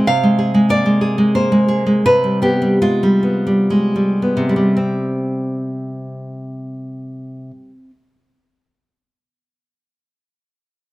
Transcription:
0.07 2.01 C3 medium
0.07 0.68 F5 medium
0.23 0.53 G#3 soft
0.39 1.00 G#4 soft
0.54 0.85 G#3 soft
0.69 1.34 A#3 soft
0.69 1.32 D5 medium
0.86 1.17 G#3 soft
1.01 1.67 G#4 soft
1.18 1.51 G#3 soft
1.35 2.05 A#3 soft
1.35 2.02 C5 medium
1.52 1.85 G#3 soft
1.68 2.04 G#4 soft
1.86 2.04 G#3 soft
2.06 4.35 C3 medium
2.06 2.40 B4 medium
2.24 2.60 G3 soft
2.42 3.22 B3 soft
2.42 2.79 G4 medium
2.62 2.81 G3 soft
2.82 3.46 G#3 soft
2.82 4.71 F4 medium
3.03 3.45 G3 soft
3.23 4.21 B3 soft
3.47 3.94 G3 soft
3.70 4.75 G#3 soft
3.96 4.48 G3 soft
4.22 4.75 B3 soft
4.37 7.50 C3 soft
4.49 4.55 G3 soft
4.56 7.70 G3 soft
4.77 7.90 C4 soft

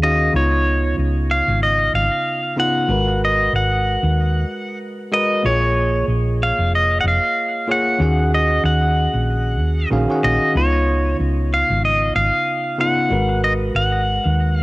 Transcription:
0.00 0.29 D#2 medium
0.00 0.31 D#3 medium
0.00 0.31 C#4 medium
0.00 0.32 F#4 medium
0.00 0.31 G#4 medium
0.00 0.36 D#5 loud
0.00 0.32 F5 medium
0.33 0.92 C#2 medium
0.33 2.54 C#3 medium
0.33 2.54 B3 medium
0.33 2.55 D#4 medium
0.33 2.55 F4 medium
0.33 0.95 C#5 medium
0.98 1.40 C#2 medium
1.31 1.60 F5 medium
1.48 1.88 G#1 medium
1.63 1.95 D#5 medium
1.93 2.07 G#1 medium
1.93 2.59 F5 loud
2.56 2.86 C#3 medium
2.56 2.86 B3 medium
2.56 2.86 D#4 medium
2.56 2.87 F4 medium
2.56 3.24 F#5 loud
2.88 3.47 G#1 loud
2.88 5.09 G#3 medium
2.88 5.09 F#4 medium
2.88 5.10 A#4 medium
2.88 5.11 B4 medium
3.25 3.55 D#5 medium
3.53 3.96 G#1 medium
3.53 4.78 F#5 medium
4.03 4.43 D#2 medium
5.12 5.41 G#3 medium
5.12 5.41 F#4 medium
5.12 5.42 A#4 medium
5.12 5.42 B4 medium
5.12 5.46 D#5 loud
5.43 6.03 A#1 loud
5.43 7.64 A#3 medium
5.43 7.65 F4 medium
5.43 7.65 G#4 medium
5.43 6.05 C#5 loud
5.47 7.66 C#5 medium
6.08 6.51 A#1 medium
6.43 6.75 F5 medium
6.58 6.98 F1 medium
6.75 7.00 D#5 medium
7.01 7.18 F1 medium
7.01 7.05 F#5 medium
7.08 7.71 F5 loud
7.67 7.96 A#3 medium
7.67 7.97 F4 medium
7.67 7.97 G#4 medium
7.67 7.97 C#5 medium
7.71 8.34 F#5 loud
7.99 8.58 D#2 loud
7.99 9.88 D#3 medium
7.99 9.88 C#4 medium
7.99 9.89 F#4 medium
7.99 9.89 G#4 medium
7.99 9.90 F#5 medium
8.34 8.65 D#5 medium
8.64 9.06 D#2 medium
8.64 9.88 F#5 medium
9.14 9.60 A#1 medium
9.60 9.84 D#2 medium
9.91 10.05 A#1 loud
9.91 10.05 D#3 medium
9.91 10.05 C#4 medium
9.91 10.06 F#4 medium
9.91 10.06 G#4 medium
9.91 10.06 F5 loud
10.09 10.52 D#3 medium
10.09 10.52 C#4 medium
10.09 10.52 F#4 medium
10.09 10.52 G#4 medium
10.09 10.53 F#5 medium
10.24 10.37 A#1 medium
10.24 10.57 D#5 loud
10.55 11.13 C#2 loud
10.55 12.75 C#3 medium
10.55 12.76 B3 medium
10.55 12.76 D#4 medium
10.55 12.77 F4 medium
10.55 11.16 C#5 medium
11.20 11.62 C#2 medium
11.54 11.82 F5 medium
11.70 12.10 G#1 medium
11.85 12.15 D#5 medium
12.15 12.29 G#1 medium
12.15 12.80 F5 loud
12.78 13.07 C#3 medium
12.78 13.07 B3 medium
12.78 13.08 D#4 medium
12.78 13.08 F4 medium
12.78 13.44 F#5 loud
13.09 13.69 G#1 loud
13.09 14.63 G#3 medium
13.09 14.63 F#4 medium
13.09 14.63 A#4 medium
13.09 14.63 B4 medium
13.44 13.52 D#5 medium
13.75 14.17 G#1 medium
13.75 14.57 F#5 medium
14.25 14.63 D#2 medium
14.57 14.63 F5 medium

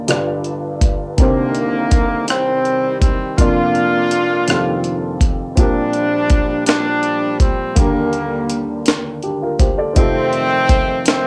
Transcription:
0.00 0.08 F4 soft
0.00 0.10 D5 medium
0.00 0.10 D#5 medium
0.07 1.14 G1 medium
0.07 1.15 G2 medium
0.07 1.16 D4 medium
0.07 1.18 F4 medium
0.07 1.18 G4 soft
0.07 1.19 B4 medium
0.07 1.19 D5 medium
0.07 cross-stick medium
0.07 closed hi-hat medium
0.44 closed hi-hat soft
0.81 kick medium
0.81 closed hi-hat medium
1.17 3.35 C2 medium
1.17 3.35 C3 medium
1.17 2.25 D3 medium
1.17 2.25 D#3 medium
1.17 2.25 A#3 medium
1.17 3.34 C4 medium
1.17 3.33 D4 medium
1.17 3.35 G4 soft
1.17 kick loud
1.17 closed hi-hat medium
1.21 3.36 A#4 soft
1.21 3.36 C5 medium
1.55 closed hi-hat soft
1.91 kick medium
1.91 closed hi-hat medium
2.28 3.35 D#3 medium
2.28 3.36 G3 medium
2.28 2.98 C4 medium
2.28 cross-stick medium
2.28 closed hi-hat medium
2.65 closed hi-hat soft
3.01 3.35 C4 medium
3.01 kick medium
3.01 closed hi-hat medium
3.38 4.45 F1 medium
3.38 4.44 F2 soft
3.38 4.48 A#3 medium
3.38 5.18 A#3 medium
3.38 4.48 D4 medium
3.38 5.18 D4 medium
3.38 5.21 F4 medium
3.38 4.47 F4 soft
3.38 4.49 A#4 medium
3.38 4.49 D5 medium
3.38 kick medium
3.38 closed hi-hat medium
3.75 closed hi-hat soft
4.11 closed hi-hat medium
4.47 5.54 F1 medium
4.47 5.54 F2 medium
4.47 5.58 D#3 soft
4.47 5.54 C4 medium
4.47 5.56 F4 medium
4.47 5.58 G4 medium
4.47 5.59 A4 medium
4.47 cross-stick medium
4.47 closed hi-hat medium
4.84 closed hi-hat soft
5.21 kick medium
5.21 closed hi-hat medium
5.55 7.73 A#1 medium
5.55 7.73 A#2 medium
5.55 7.72 C4 medium
5.55 7.73 D4 soft
5.55 6.64 D4 medium
5.55 7.73 F4 soft
5.55 7.74 G4 medium
5.55 kick medium
5.55 closed hi-hat medium
5.59 6.64 F3 medium
5.59 6.65 G3 medium
5.59 7.75 A#4 medium
5.93 closed hi-hat soft
6.30 kick medium
6.30 closed hi-hat medium
6.66 7.74 F3 medium
6.66 7.74 G3 medium
6.66 7.36 D4 medium
6.66 snare loud
6.66 closed hi-hat medium
7.03 closed hi-hat soft
7.40 7.77 C4 medium
7.40 kick medium
7.40 closed hi-hat medium
7.75 9.92 D#2 medium
7.75 9.92 D3 medium
7.75 8.83 G3 soft
7.75 9.91 A#3 medium
7.75 8.59 A#3 medium
7.75 9.20 D4 soft
7.75 kick medium
7.75 closed hi-hat medium
7.79 8.84 D3 soft
7.79 9.21 G4 soft
7.79 9.22 A#4 medium
8.13 closed hi-hat soft
8.50 closed hi-hat medium
8.86 snare medium
8.86 closed hi-hat medium
9.23 9.41 D4 soft
9.23 9.41 G4 soft
9.23 closed hi-hat soft
9.42 9.59 F4 soft
9.42 9.59 A#4 medium
9.60 9.77 G4 soft
9.60 9.77 C5 medium
9.60 kick medium
9.60 closed hi-hat medium
9.78 9.97 A4 soft
9.78 10.13 D5 medium
9.93 11.27 F1 medium
9.93 11.27 F2 medium
9.93 11.27 C4 medium
9.93 11.27 D#4 medium
9.93 11.27 F4 medium
9.93 11.27 G4 soft
9.93 kick loud
9.93 closed hi-hat medium
9.98 11.03 D#3 medium
9.98 11.03 A3 medium
9.98 11.03 C4 loud
9.98 11.27 A4 medium
10.33 closed hi-hat soft
10.69 kick medium
10.69 closed hi-hat medium
11.06 11.27 D#3 medium
11.06 11.27 A3 medium
11.06 11.27 C4 medium
11.06 snare medium
11.06 closed hi-hat medium

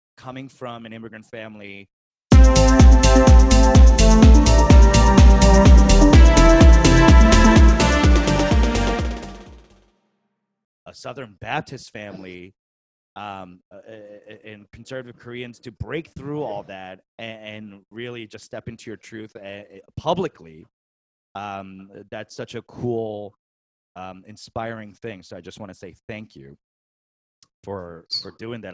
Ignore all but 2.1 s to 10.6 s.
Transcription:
2.32 9.99 C3 medium
2.32 9.99 E3 medium
2.32 2.37 A3 medium
2.32 2.94 C4 loud
2.32 4.21 G4 medium
2.32 4.21 C5 medium
2.32 4.21 E5 medium
2.32 4.21 A5 medium
2.32 kick loud
2.32 snare soft
2.32 riser medium
2.32 shaker medium
2.44 shaker soft
2.56 2.74 A1 loud
2.56 2.67 E3 medium
2.56 open hi-hat loud
2.56 shaker medium
2.68 shaker soft
2.80 2.85 A3 medium
2.80 kick loud
2.80 snare medium
2.80 shaker medium
2.91 3.00 C4 loud
2.91 shaker soft
3.03 3.22 A1 medium
3.03 3.89 C4 medium
3.03 open hi-hat loud
3.03 shaker medium
3.15 3.21 C4 loud
3.15 shaker soft
3.27 kick loud
3.27 snare soft
3.27 shaker medium
3.39 3.48 G3 medium
3.39 shaker soft
3.51 3.69 A1 medium
3.51 3.62 A3 medium
3.51 open hi-hat loud
3.51 shaker medium
3.63 shaker soft
3.75 3.80 A3 medium
3.75 kick loud
3.75 snare soft
3.75 shaker medium
3.87 shaker soft
3.99 4.17 G1 loud
3.99 4.10 E3 medium
3.99 4.61 A3 medium
3.99 open hi-hat loud
3.99 shaker medium
4.11 shaker soft
4.22 4.28 C4 medium
4.22 6.11 D5 medium
4.22 6.11 A#5 medium
4.22 kick loud
4.22 snare medium
4.22 shaker medium
4.34 4.43 D4 loud
4.34 shaker soft
4.46 4.64 A#1 loud
4.46 open hi-hat loud
4.46 shaker medium
4.58 4.64 D4 medium
4.58 shaker soft
4.70 6.04 G3 loud
4.70 kick loud
4.70 snare medium
4.70 shaker medium
4.82 4.91 A3 medium
4.82 shaker soft
4.94 5.12 A#1 medium
4.94 5.05 A#3 medium
4.94 open hi-hat loud
4.94 shaker medium
5.06 shaker soft
5.18 5.23 A#3 medium
5.18 kick loud
5.18 snare medium
5.18 shaker medium
5.30 shaker soft
5.42 5.60 A#1 medium
5.42 5.53 F3 medium
5.42 open hi-hat loud
5.42 shaker medium
5.54 shaker soft
5.65 5.71 C4 medium
5.65 kick loud
5.65 snare medium
5.65 shaker medium
5.77 5.86 D4 medium
5.77 shaker soft
5.89 6.07 F1 medium
5.89 open hi-hat loud
5.89 shaker medium
6.01 6.06 D4 loud
6.01 shaker soft
6.13 6.75 E4 loud
6.13 8.02 C5 medium
6.13 8.02 E5 medium
6.13 8.02 A5 medium
6.13 kick loud
6.13 snare medium
6.13 shaker medium
6.25 6.34 E3 medium
6.25 shaker soft
6.37 6.55 F1 loud
6.37 6.48 F3 medium
6.37 snare medium
6.37 open hi-hat loud
6.37 shaker medium
6.49 shaker soft
6.61 6.66 F3 medium
6.61 kick loud
6.61 snare medium
6.61 shaker medium
6.73 shaker soft
6.84 7.03 F1 loud
6.84 6.96 C3 medium
6.84 7.70 E4 loud
6.84 snare medium
6.84 open hi-hat loud
6.84 shaker medium
6.97 shaker soft
7.08 7.14 G3 medium
7.08 kick loud
7.08 snare medium
7.08 shaker medium
7.20 7.29 A3 loud
7.20 shaker soft
7.32 7.50 F1 loud
7.32 snare medium
7.32 open hi-hat loud
7.32 shaker medium
7.44 7.49 A3 loud
7.44 shaker soft
7.56 kick loud
7.56 snare medium
7.56 shaker medium
7.68 7.77 E3 medium
7.68 shaker soft
7.80 7.98 C2 medium
7.80 7.91 F3 medium
7.80 8.42 D4 loud
7.80 snare medium
7.80 open hi-hat loud
7.80 shaker medium
7.92 shaker soft
8.03 8.09 G3 medium
8.03 9.92 D5 medium
8.03 9.92 G5 medium
8.03 9.92 A#5 medium
8.03 kick loud
8.03 snare medium
8.03 shaker medium
8.16 snare medium
8.16 shaker soft
8.27 8.45 G1 loud
8.27 8.39 D3 medium
8.27 snare medium
8.27 open hi-hat loud
8.27 shaker medium
8.39 snare medium
8.39 shaker soft
8.51 8.56 A3 medium
8.51 9.84 A#3 loud
8.51 kick loud
8.51 snare medium
8.51 shaker medium
8.63 8.72 A#3 loud
8.63 snare medium
8.63 shaker soft
8.75 8.93 G1 medium
8.75 snare loud
8.75 open hi-hat loud
8.75 shaker medium
8.87 8.92 A#3 loud
8.87 snare medium
8.87 shaker soft
8.99 kick loud
8.99 snare loud
8.99 shaker medium
9.05 snare medium
9.11 9.20 F3 medium
9.11 snare medium
9.11 shaker soft
9.17 snare medium
9.22 9.41 G1 medium
9.22 9.31 G3 loud
9.22 snare loud
9.22 open hi-hat loud
9.22 shaker medium
9.29 snare medium
9.35 snare medium
9.35 shaker soft
9.40 snare medium
9.46 9.58 D3 loud
9.46 kick loud
9.46 snare loud
9.46 shaker medium
9.52 snare medium
9.58 snare medium
9.58 shaker soft
9.64 snare loud
9.70 9.88 G1 loud
9.70 9.79 G3 loud
9.70 snare loud
9.70 open hi-hat loud
9.70 shaker medium
9.76 snare loud
9.82 snare loud
9.82 shaker soft
9.88 snare loud

